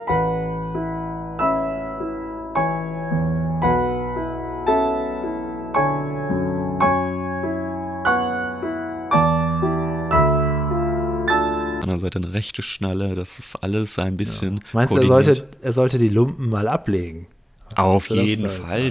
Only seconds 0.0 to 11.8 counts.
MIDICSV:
0, 0, Header, 1, 2, 480
1, 0, Start_track
1, 0, Key_signature, 3, "major"
1, 0, Tempo, 1304348
1, 38, Time_signature, 3, 2, 24, 8
1, 521, Tempo, 1151631
1, 1001, Tempo, 1067616
1, 2921, Tempo, 1229508
1, 3401, Tempo, 1061947
1, 3881, Tempo, 998336
1, 4361, Tempo, 1147228
1, 5068, End_track
2, 0, Start_track
2, 0, Title_t, "Grand piano"
2, 0, Program_c, 0, 0
2, 0, Control_c, 0, 64, 127
2, 0, Note_on_c, 0, 70, 41
2, 0, Note_on_c, 0, 77, 42
2, 0, Note_on_c, 0, 82, 51
2, 27, Note_on_c, 0, 83, 62
2, 33, Note_on_c, 0, 78, 47
2, 34, Note_on_c, 0, 71, 48
2, 35, Note_on_c, 0, 33, 35
2, 47, Note_off_c, 0, 82, 0
2, 47, Control_c, 0, 64, 0
2, 50, Note_off_c, 0, 70, 0
2, 50, Note_off_c, 0, 77, 0
2, 130, Control_c, 0, 64, 127
2, 274, Note_on_c, 0, 64, 31
2, 504, Note_off_c, 0, 71, 0
2, 504, Note_off_c, 0, 78, 0
2, 509, Note_off_c, 0, 83, 0
2, 511, Note_on_c, 0, 88, 66
2, 515, Note_on_c, 0, 83, 49
2, 516, Note_on_c, 0, 76, 49
2, 519, Note_on_c, 0, 61, 28
2, 670, Note_off_c, 0, 64, 0
2, 765, Note_on_c, 0, 64, 31
2, 908, Note_off_c, 0, 61, 0
2, 981, Note_off_c, 0, 83, 0
2, 982, Note_off_c, 0, 76, 0
2, 995, Note_on_c, 0, 85, 64
2, 996, Note_off_c, 0, 88, 0
2, 998, Note_on_c, 0, 80, 52
2, 999, Note_on_c, 0, 73, 49
2, 1001, Note_on_c, 0, 52, 31
2, 1147, Note_off_c, 0, 64, 0
2, 1244, Note_on_c, 0, 40, 31
2, 1390, Note_off_c, 0, 52, 0
2, 1466, Note_off_c, 0, 33, 0
2, 1466, Note_off_c, 0, 73, 0
2, 1466, Note_off_c, 0, 80, 0
2, 1473, Note_on_c, 0, 83, 70
2, 1479, Note_on_c, 0, 35, 38
2, 1479, Note_on_c, 0, 71, 52
2, 1479, Note_on_c, 0, 78, 53
2, 1482, Note_off_c, 0, 85, 0
2, 1485, Note_off_c, 0, 40, 0
2, 1495, Control_c, 0, 64, 0
2, 1574, Control_c, 0, 64, 127
2, 1717, Note_on_c, 0, 64, 34
2, 1939, Note_off_c, 0, 71, 0
2, 1939, Note_off_c, 0, 78, 0
2, 1944, Note_on_c, 0, 81, 69
2, 1949, Note_on_c, 0, 69, 52
2, 1949, Note_on_c, 0, 76, 46
2, 1951, Note_on_c, 0, 61, 32
2, 1954, Note_off_c, 0, 83, 0
2, 2102, Note_off_c, 0, 64, 0
2, 2199, Note_on_c, 0, 64, 34
2, 2339, Note_off_c, 0, 61, 0
2, 2416, Note_off_c, 0, 69, 0
2, 2416, Note_off_c, 0, 76, 0
2, 2429, Note_on_c, 0, 85, 66
2, 2431, Note_off_c, 0, 81, 0
2, 2435, Note_on_c, 0, 80, 50
2, 2436, Note_on_c, 0, 73, 51
2, 2439, Note_on_c, 0, 50, 32
2, 2581, Note_off_c, 0, 64, 0
2, 2658, Note_off_c, 0, 73, 0
2, 2658, Note_off_c, 0, 80, 0
2, 2671, Note_off_c, 0, 85, 0
2, 2677, Note_on_c, 0, 42, 38
2, 2820, Note_off_c, 0, 50, 0
2, 2899, Note_off_c, 0, 35, 0
2, 2906, Note_on_c, 0, 85, 72
2, 2910, Note_off_c, 0, 42, 0
2, 2910, Note_on_c, 0, 80, 59
2, 2913, Note_on_c, 0, 73, 59
2, 2917, Note_on_c, 0, 42, 41
2, 2926, Control_c, 0, 64, 0
2, 2995, Control_c, 0, 64, 127
2, 3153, Note_on_c, 0, 64, 38
2, 3380, Note_off_c, 0, 80, 0
2, 3381, Note_off_c, 0, 73, 0
2, 3393, Note_off_c, 0, 85, 0
2, 3394, Note_on_c, 0, 90, 80
2, 3399, Note_on_c, 0, 78, 58
2, 3399, Note_on_c, 0, 85, 58
2, 3401, Note_on_c, 0, 59, 39
2, 3551, Note_off_c, 0, 64, 0
2, 3653, Note_on_c, 0, 64, 40
2, 3789, Note_off_c, 0, 59, 0
2, 3860, Note_off_c, 0, 42, 0
2, 3861, Note_off_c, 0, 78, 0
2, 3861, Note_off_c, 0, 85, 0
2, 3873, Note_on_c, 0, 86, 80
2, 3876, Note_off_c, 0, 90, 0
2, 3880, Note_on_c, 0, 74, 61
2, 3881, Note_off_c, 0, 64, 0
2, 3882, Note_on_c, 0, 81, 62
2, 3885, Note_on_c, 0, 40, 48
2, 3888, Control_c, 0, 64, 0
2, 3984, Control_c, 0, 64, 127
2, 4118, Note_on_c, 0, 64, 39
2, 4118, Note_on_c, 0, 67, 40
2, 4341, Note_off_c, 0, 67, 0
2, 4341, Note_off_c, 0, 74, 0
2, 4342, Note_off_c, 0, 64, 0
2, 4342, Note_off_c, 0, 81, 0
2, 4348, Note_off_c, 0, 40, 0
2, 4352, Note_on_c, 0, 88, 85
2, 4357, Note_off_c, 0, 86, 0
2, 4358, Note_on_c, 0, 76, 63
2, 4358, Note_on_c, 0, 83, 60
2, 4362, Note_on_c, 0, 38, 48
2, 4367, Control_c, 0, 64, 0
2, 4446, Control_c, 0, 64, 127
2, 4602, Note_on_c, 0, 65, 42
2, 4832, Note_off_c, 0, 76, 0
2, 4832, Note_off_c, 0, 83, 0
2, 4842, Note_on_c, 0, 93, 79
2, 4844, Note_off_c, 0, 88, 0
2, 4850, Note_on_c, 0, 81, 65
2, 4851, Note_on_c, 0, 88, 63
2, 4853, Note_on_c, 0, 62, 35
2, 4991, Note_off_c, 0, 65, 0
2, 5068, Note_off_c, 0, 38, 0
2, 5068, Note_off_c, 0, 62, 0
2, 5068, Note_off_c, 0, 81, 0
2, 5068, Note_off_c, 0, 88, 0
2, 5068, Note_off_c, 0, 93, 0
2, 5068, End_track
0, 0, End_of_file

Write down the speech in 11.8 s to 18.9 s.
anderen Seite eine rechte Schnalle. Das ist alles ein bisschen. Ja. Meinst du, er sollte, er sollte die Lumpen mal ablegen? Auf jeden das Fall.